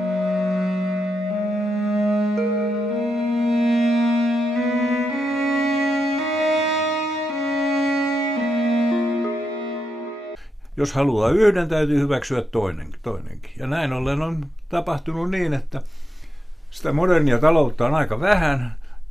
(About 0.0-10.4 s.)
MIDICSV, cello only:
0, 0, Header, 1, 2, 480
1, 0, Start_track
1, 0, Tempo, 1090909
1, 1287, Time_signature, 4, 2, 24, 8
1, 4555, End_track
2, 0, Start_track
2, 0, Title_t, "Cello"
2, 0, Program_c, 0, 42
2, 0, Note_on_c, 0, 54, 81
2, 575, Note_on_c, 0, 56, 83
2, 582, Note_off_c, 0, 54, 0
2, 1285, Note_off_c, 0, 56, 0
2, 1287, Note_on_c, 0, 58, 98
2, 2006, Note_on_c, 0, 59, 88
2, 2013, Note_off_c, 0, 58, 0
2, 2241, Note_on_c, 0, 61, 91
2, 2248, Note_off_c, 0, 59, 0
2, 2722, Note_on_c, 0, 63, 94
2, 2729, Note_off_c, 0, 61, 0
2, 3206, Note_on_c, 0, 61, 94
2, 3213, Note_off_c, 0, 63, 0
2, 3678, Note_on_c, 0, 58, 86
2, 3684, Note_off_c, 0, 61, 0
2, 4162, Note_off_c, 0, 58, 0
2, 4555, End_track
0, 0, End_of_file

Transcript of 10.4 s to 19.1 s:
Jos haluaa yhden, täytyy hyväksyä toinen, toinenkin. Ja näin ollen on tapahtunut niin, että sitä modernia taloutta on aika vähän,